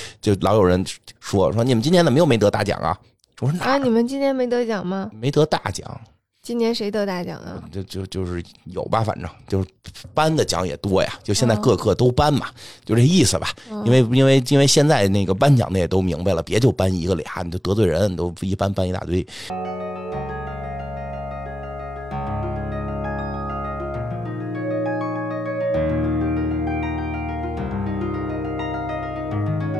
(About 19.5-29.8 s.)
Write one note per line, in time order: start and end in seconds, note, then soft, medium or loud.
19.50 20.16 F#2 medium
19.50 22.46 C#4 medium
19.50 19.94 A4 soft
19.50 22.01 C#5 medium
19.50 19.79 D#5 medium
19.50 19.64 F#5 medium
19.65 20.17 F#5 medium
19.80 20.11 D#5 soft
19.95 20.16 A4 soft
20.12 22.10 C#2 medium
20.12 20.62 D#5 soft
20.29 21.44 G#4 soft
20.47 20.78 F5 medium
20.63 20.95 D#5 soft
20.79 21.12 F5 soft
20.97 21.30 D#5 soft
21.13 21.62 F5 soft
21.31 21.78 D#5 soft
21.46 21.95 G#4 soft
21.63 22.87 F5 soft
21.79 22.71 D#5 soft
21.96 22.55 G#4 soft
22.11 23.98 C#2 medium
22.27 23.98 G#2 medium
22.43 23.78 F4 medium
22.56 24.39 G#4 soft
22.72 23.63 D#5 medium
22.88 23.48 F5 soft
23.04 23.33 G#5 medium
23.19 27.09 D#6 medium
23.34 24.84 G#5 soft
23.49 26.50 F5 medium
23.64 24.69 D#5 soft
23.80 26.03 F4 medium
23.94 25.78 A#2 medium
24.10 28.00 F3 soft
24.25 25.59 D#4 medium
24.40 25.79 G#4 soft
24.55 25.44 C#5 medium
24.70 25.29 D#5 soft
24.86 25.14 G#5 medium
25.01 25.79 C#6 medium
25.15 25.79 G#5 soft
25.30 28.28 D#5 medium
25.45 25.79 C#5 medium
25.60 27.85 D#4 medium
25.74 27.58 D#2 medium
25.89 27.58 A#2 medium
26.04 27.42 F4 medium
26.21 29.32 G4 medium
26.36 27.27 A#4 medium
26.51 27.12 F5 medium
26.67 26.97 G5 medium
26.82 28.58 A#5 medium
26.98 29.33 G5 medium
27.14 28.43 F5 medium
27.28 28.13 A#4 medium
27.43 28.00 F4 medium
27.57 29.33 C2 medium
27.71 29.32 G2 medium
27.86 29.15 D#4 medium
28.01 29.33 F4 medium
28.14 29.01 A#4 medium
28.29 28.88 D#5 medium
28.44 28.73 F5 medium
28.59 29.79 A#5 medium
28.74 29.33 F5 medium
28.89 29.79 D#5 medium
29.03 29.79 A#4 medium
29.16 29.79 D#4 medium
29.31 29.79 G#2 medium
29.46 29.79 D#3 medium
29.60 29.79 C#4 medium
29.74 29.79 F#4 medium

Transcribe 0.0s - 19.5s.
就老有人说说你们今年怎么又没得大奖啊？我说哪啊，你们今年没得奖吗？没得大奖？今年谁得大奖啊？就就就是有吧，反正就是颁的奖也多呀。就现在哦各个都颁嘛，就这意思吧。嗯因为因为因为现在那个颁奖的也都明白了，别就颁一个俩，你就得罪人，你都一般颁一大堆。